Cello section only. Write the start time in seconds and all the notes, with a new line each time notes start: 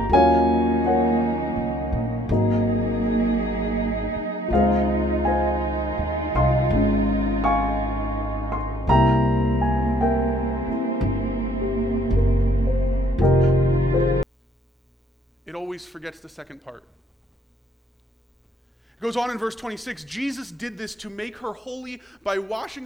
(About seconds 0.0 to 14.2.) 0.12 D#3 A#3 C#4 D#4
2.27 F#3 A#3 D#4 G#4
4.50 D#3 F4
8.90 E3 A#3 C4
13.22 D#3 F3 F4